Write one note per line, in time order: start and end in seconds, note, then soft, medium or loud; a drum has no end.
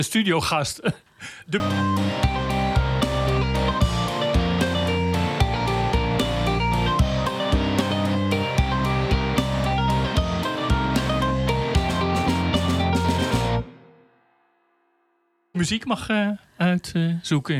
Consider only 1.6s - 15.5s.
1.60 2.07 G2 medium
1.60 1.78 C3 medium
1.60 1.78 G3 medium
1.60 1.78 C4 loud
1.60 1.78 D#4 loud
1.70 1.96 C5 medium
1.70 ride medium
1.96 2.21 C3 medium
1.96 2.22 G3 medium
1.96 2.22 C4 medium
1.96 2.23 D#4 medium
1.96 2.23 A#4 medium
1.96 ride medium
2.22 2.68 C2 medium
2.22 2.49 C3 medium
2.22 2.49 G3 medium
2.22 2.49 C4 loud
2.22 2.49 D#4 medium
2.22 2.37 G4 loud
2.22 kick loud
2.22 ride loud
2.36 2.49 C5 medium
2.49 2.74 C3 medium
2.49 2.75 G3 medium
2.49 2.75 C4 medium
2.49 2.75 D#4 medium
2.49 2.76 G4 medium
2.49 ride medium
2.75 2.98 C2 loud
2.75 3.02 C3 medium
2.75 3.02 G3 medium
2.75 3.01 C4 medium
2.75 3.01 D#4 medium
2.75 3.01 A#4 medium
2.75 kick medium
2.75 ride medium
3.02 3.69 C2 medium
3.02 3.37 C3 medium
3.02 3.37 G3 medium
3.02 3.37 C4 medium
3.02 3.36 D#4 medium
3.02 3.29 D5 loud
3.02 snare loud
3.02 ride loud
3.27 3.41 G4 medium
3.27 ride medium
3.41 3.68 A#4 medium
3.55 3.81 C3 medium
3.55 3.81 G3 medium
3.55 3.81 C4 medium
3.55 3.81 D#4 medium
3.55 ride medium
3.68 3.80 C5 medium
3.81 4.04 A#1 medium
3.81 4.08 D3 medium
3.81 4.07 F3 medium
3.81 4.07 A#3 medium
3.81 4.06 D4 medium
3.81 4.08 D5 loud
3.81 kick loud
3.81 crash loud
4.07 4.33 D3 medium
4.07 4.33 F3 medium
4.07 4.34 A#3 medium
4.07 4.34 D4 loud
4.07 4.21 C5 medium
4.07 ride medium
4.22 4.35 D5 medium
4.34 5.24 F2 loud
4.34 4.59 D3 medium
4.34 4.60 F3 medium
4.34 4.59 A#3 medium
4.34 4.58 D4 medium
4.34 4.61 A#4 medium
4.34 kick medium
4.34 ride medium
4.60 4.95 D3 medium
4.60 4.95 F3 medium
4.60 4.95 A#3 medium
4.60 4.95 D4 medium
4.60 4.75 C5 loud
4.60 snare loud
4.60 ride loud
4.75 4.88 D5 medium
4.87 5.15 A#4 medium
4.87 ride medium
5.14 5.39 D3 medium
5.14 5.39 F3 medium
5.14 5.40 A#3 medium
5.14 5.40 D4 medium
5.14 5.40 A4 medium
5.14 ride medium
5.40 5.85 A#1 loud
5.40 5.67 D3 medium
5.40 5.66 F3 medium
5.40 5.66 A#3 loud
5.40 5.65 D4 medium
5.40 5.54 G4 loud
5.40 kick loud
5.40 ride loud
5.54 5.67 A#4 medium
5.66 5.91 D3 medium
5.66 5.92 F3 medium
5.66 5.92 A#3 medium
5.66 5.93 D4 medium
5.66 5.93 G4 medium
5.66 ride medium
5.93 6.16 A#1 medium
5.93 6.19 D3 medium
5.93 6.18 F3 medium
5.93 6.18 A#3 medium
5.93 6.17 D4 medium
5.93 6.20 A#4 medium
5.93 kick medium
5.93 ride medium
6.19 6.87 A#1 medium
6.19 6.54 D3 medium
6.19 6.54 F3 medium
6.19 6.54 A#3 loud
6.19 6.53 D4 loud
6.19 6.46 D5 loud
6.19 snare loud
6.19 ride loud
6.46 6.60 G4 medium
6.46 ride medium
6.60 6.86 A#4 medium
6.72 6.99 D3 medium
6.72 6.99 F3 medium
6.72 6.99 A#3 medium
6.72 6.98 D4 medium
6.72 ride medium
6.86 6.99 C5 medium
6.99 7.21 C2 loud
6.99 7.26 C3 medium
6.99 7.26 G3 loud
6.99 7.25 C4 medium
6.99 7.25 D#4 medium
6.99 7.25 D#5 medium
6.99 kick loud
6.99 crash loud
7.26 7.51 C3 medium
7.26 7.51 G3 medium
7.26 7.52 C4 medium
7.26 7.52 D#4 medium
7.26 7.39 C5 medium
7.26 ride medium
7.40 7.53 D5 medium
7.52 8.41 G2 medium
7.52 7.78 C3 medium
7.52 7.78 G3 medium
7.52 7.77 C4 medium
7.52 7.77 D#4 medium
7.52 7.79 A#4 medium
7.52 kick medium
7.52 ride medium
7.78 8.13 C3 medium
7.78 8.13 G3 medium
7.78 8.13 C4 medium
7.78 8.12 D#4 loud
7.78 7.91 C5 loud
7.78 snare loud
7.78 ride loud
7.92 8.06 D#5 medium
8.05 8.32 C5 medium
8.05 ride medium
8.31 8.57 C3 medium
8.31 8.57 G3 medium
8.31 8.58 C4 medium
8.31 8.58 D#4 loud
8.31 8.58 A#4 medium
8.31 ride medium
8.58 9.02 C2 loud
8.58 8.84 C3 medium
8.58 8.83 G3 medium
8.58 8.83 C4 medium
8.58 8.82 D#4 medium
8.58 8.71 G4 medium
8.58 kick loud
8.58 ride loud
8.72 8.84 C5 medium
8.83 9.09 C3 medium
8.83 9.09 G3 medium
8.83 9.10 C4 medium
8.83 9.10 D#4 medium
8.83 9.11 G4 medium
8.83 ride medium
9.10 9.33 C2 loud
9.10 9.36 C3 medium
9.10 9.35 G3 medium
9.10 9.35 C4 medium
9.10 9.35 D#4 medium
9.10 9.37 A#4 medium
9.10 kick medium
9.10 ride medium
9.36 10.04 C2 medium
9.36 9.71 C3 medium
9.36 9.71 G3 medium
9.36 9.71 C4 medium
9.36 9.71 D#4 loud
9.36 9.64 D5 loud
9.36 snare loud
9.36 ride loud
9.64 9.78 G4 medium
9.64 ride medium
9.78 10.05 A#4 medium
9.88 10.13 C3 medium
9.88 10.15 G3 medium
9.88 10.15 C4 medium
9.88 10.15 D#4 medium
9.88 ride medium
10.05 10.17 C5 medium
10.14 10.39 F2 medium
10.14 10.42 C3 medium
10.14 10.42 D#3 medium
10.14 10.42 A3 medium
10.14 10.41 D#4 medium
10.14 10.43 D#5 loud
10.14 kick loud
10.14 crash loud
10.42 10.67 C3 medium
10.42 10.68 D#3 medium
10.42 10.68 A3 medium
10.42 10.68 D#4 medium
10.42 10.57 C5 medium
10.42 ride medium
10.58 10.70 D5 medium
10.69 11.59 C2 medium
10.69 10.95 C3 medium
10.69 10.94 D#3 medium
10.69 10.94 A3 medium
10.69 10.93 D#4 medium
10.69 10.97 A#4 medium
10.69 kick medium
10.69 ride medium
10.94 11.30 C3 medium
10.94 11.30 D#3 medium
10.94 11.30 A3 loud
10.94 11.29 D#4 loud
10.94 11.09 C5 loud
10.94 snare loud
10.94 ride loud
11.10 11.21 D#5 medium
11.22 11.48 C5 medium
11.22 ride medium
11.47 11.72 C3 medium
11.47 11.72 D#3 medium
11.47 11.73 A3 medium
11.47 11.73 D#4 medium
11.47 11.75 A#4 medium
11.47 ride medium
11.73 12.19 F2 medium
11.73 12.00 C3 medium
11.73 12.00 D#3 medium
11.73 12.00 A3 medium
11.73 11.99 D#4 medium
11.73 11.88 G4 loud
11.73 kick loud
11.73 snare medium
11.89 12.02 C5 medium
11.89 snare medium
12.00 12.24 C3 medium
12.00 12.25 D#3 medium
12.00 12.25 A3 medium
12.00 12.26 D#4 medium
12.00 12.28 G4 medium
12.15 snare medium
12.26 12.49 F2 medium
12.26 12.53 C3 medium
12.26 12.53 D#3 medium
12.26 12.52 A3 medium
12.26 12.52 D#4 medium
12.26 12.54 A#4 medium
12.26 snare medium
12.53 13.20 F2 medium
12.53 12.88 C3 medium
12.53 12.88 D#3 medium
12.53 12.88 A3 medium
12.53 12.88 D#4 medium
12.53 12.80 D5 loud
12.53 snare loud
12.68 snare medium
12.80 12.93 G4 medium
12.93 13.18 A#4 medium
12.93 snare medium
13.05 13.31 C3 medium
13.05 13.32 D#3 medium
13.05 13.32 A3 medium
13.05 13.32 D#4 medium
13.05 snare loud
13.19 13.31 C5 medium
13.19 snare loud
13.31 13.57 A#1 medium
13.31 13.53 A#2 medium
13.31 13.53 F3 medium
13.31 13.54 A#3 medium
13.31 13.54 D4 loud
13.31 13.58 A#4 medium
13.31 snare loud
13.31 splash medium